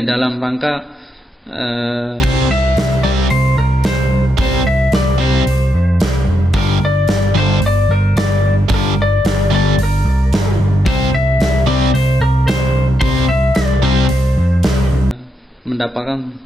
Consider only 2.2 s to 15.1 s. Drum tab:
CC |x-------|--------|--------|--------|
HH |--o-o-o-|o-o-o-o-|o-o-o-o-|o-o-o-o-|
SD |--o---o-|--o---o-|--o---o-|--o---o-|
BD |o-------|o-------|o-------|o-------|

CC |--------|--------|
HH |o-o-o-o-|o-o-o-o-|
SD |--o---o-|--o---o-|
BD |o-------|o-------|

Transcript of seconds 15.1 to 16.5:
mendapatkan